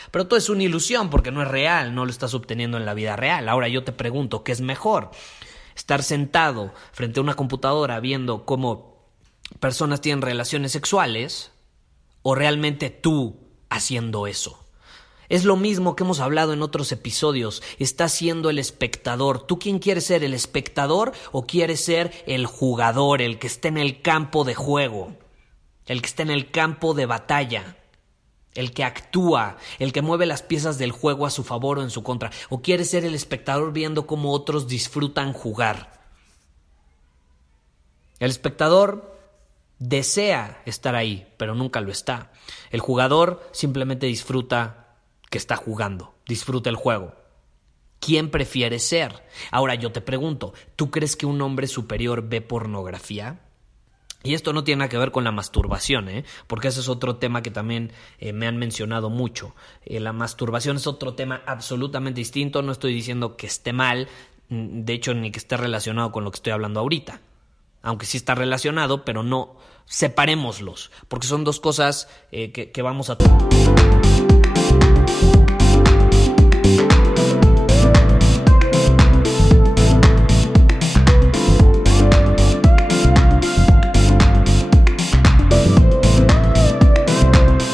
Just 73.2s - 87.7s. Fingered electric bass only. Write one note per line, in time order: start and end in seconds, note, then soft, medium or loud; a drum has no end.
73.25 73.35 G1 loud
73.52 73.98 G1 loud
74.04 74.14 G1 loud
74.70 75.02 C2 loud
75.08 muted fingered electric bass stroke soft
75.22 75.31 F1 loud
75.34 75.44 G1 loud
75.60 76.07 G1 loud
76.12 76.22 G1 loud
76.53 muted fingered electric bass stroke soft
76.64 76.74 G2 loud
77.43 77.53 A1 loud
77.68 78.15 A1 loud
78.21 78.31 A1 loud
78.87 79.20 C2 loud
79.25 muted fingered electric bass stroke soft
79.39 79.48 G1 loud
79.51 79.61 A1 loud
79.77 80.24 A1 loud
80.29 80.40 A1 loud
80.96 81.28 C2 loud
81.34 muted fingered electric bass stroke soft
81.48 81.56 G1 loud
81.60 81.70 G1 loud
81.86 82.33 G1 loud
82.38 82.48 G1 loud
83.05 83.37 C2 loud
83.43 muted fingered electric bass stroke soft
83.57 83.65 F1 loud
83.68 83.79 G1 loud
83.95 84.41 G1 loud
84.47 84.57 G1 medium
85.13 85.38 C2 loud
85.39 85.57 F1 medium
85.66 85.74 G2 medium
85.77 85.87 A1 loud
86.03 86.50 A1 loud
86.55 86.66 A1 medium
87.22 87.54 C2 loud
87.60 muted fingered electric bass stroke soft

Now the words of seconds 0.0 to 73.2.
Pero todo es una ilusión porque no es real, no lo estás obteniendo en la vida real. Ahora yo te pregunto, ¿qué es mejor? Estar sentado frente a una computadora viendo cómo personas tienen relaciones sexuales o realmente tú haciendo eso. Es lo mismo que hemos hablado en otros episodios. Está siendo el espectador. ¿Tú quién quieres ser? ¿El espectador o quieres ser el jugador, el que esté en el campo de juego? El que está en el campo de batalla. El que actúa, el que mueve las piezas del juego a su favor o en su contra. ¿O quieres ser el espectador viendo cómo otros disfrutan jugar? El espectador desea estar ahí, pero nunca lo está. El jugador simplemente disfruta que está jugando. Disfruta el juego. ¿Quién prefiere ser? Ahora yo te pregunto, ¿tú crees que un hombre superior ve pornografía? Y esto no tiene nada que ver con la masturbación, ¿eh? porque ese es otro tema que también eh, me han mencionado mucho. Eh, la masturbación es otro tema absolutamente distinto, no estoy diciendo que esté mal, mm, de hecho ni que esté relacionado con lo que estoy hablando ahorita aunque sí está relacionado, pero no separémoslos, porque son dos cosas eh, que, vamos a